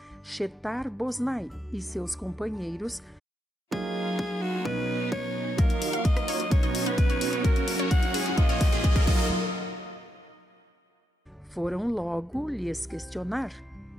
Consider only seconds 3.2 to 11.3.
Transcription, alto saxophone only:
3.72 G#4
4.42 F#4
4.65 B4
5.12 C#5
5.58 A#4
6.05 D#5
6.51 C#5
6.98 B4
7.45 A#4
7.91 F#5
8.38 D#5
9.07 D#5

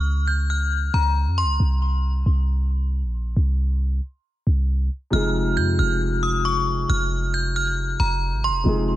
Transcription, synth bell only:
Already playing: F6
0.28 G6
0.50 F6
0.94 A#5
1.38 C6
5.13 F6
5.57 G6
5.79 F6
6.23 D#6
6.45 C#6
6.90 F6
7.34 G6
7.56 F6
8.00 A#5
8.44 C6

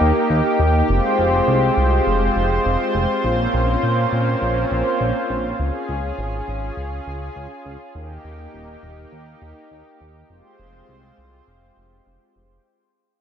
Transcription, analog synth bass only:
0.01 D#2
0.30 D#2
0.60 D#2
0.89 F1
1.18 F1
1.48 C2
1.77 C2
2.07 F1
2.36 F1
2.65 F1
2.95 F1
3.24 A#1
3.54 A#1
3.83 A#2
4.12 A#2
4.42 A#1
4.71 A#1
5.01 A#1
5.30 A#1
5.60 C#2
5.89 C#2
6.18 G#1
6.48 G#1
6.77 C#2
7.07 C#2
7.36 C#2
7.66 C#2
7.95 D#2
8.24 D#2
8.54 D#1
8.83 D#1
9.13 D#2
9.42 D#2
9.71 D#2
10.01 D#2
10.30 F1
10.59 F1
10.89 C2
11.18 C2
11.48 F1
11.77 F1
12.07 F1
12.36 F1

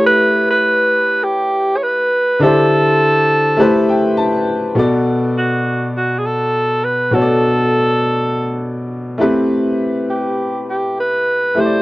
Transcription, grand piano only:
Already playing: A3 E4 G4 B4 C#5
2.39 D3 D4 E4 G4
2.44 C5
3.57 A3 E4 G4 B4
3.61 C5
3.89 G5
4.17 A5
4.75 B2 B3 F#4 A4 D5
7.11 B2 B3 F#4 A4
7.15 C#5
7.22 D5
9.18 A3 E4 G4 B4
9.22 C4
11.55 A3 E4 G4 C5
11.65 D5

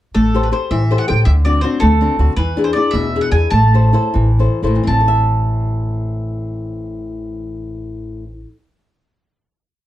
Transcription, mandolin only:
0.14 A4
0.43 B4
0.53 C5
0.71 E5
0.98 F#5
1.08 G5
1.25 E5
1.45 D5
1.61 C5
1.80 A4
2.36 B4
2.64 C5
2.73 D5
2.91 E5
3.21 F#5
3.32 G#5
3.50 A5
4.87 A5

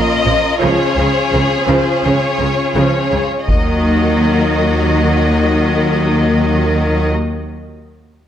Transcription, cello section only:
0.26 A#2
0.62 C#3
0.98 C#3
1.33 C#3
1.68 C#3
2.05 C#3
2.40 C#3
2.76 C#3
3.11 C#3
3.47 D#3

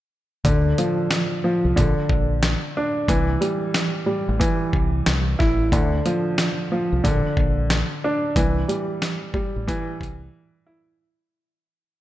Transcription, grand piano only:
0.45 D3
0.78 F3
1.44 F3
1.76 D3
2.77 D4
3.09 E3
3.41 G3
4.06 G3
4.40 E3
5.39 E4
5.72 D3
6.06 F3
6.72 F3
7.04 D3
8.04 D4
8.36 E3
8.68 G3
9.34 G3
9.68 E3
10.66 E4

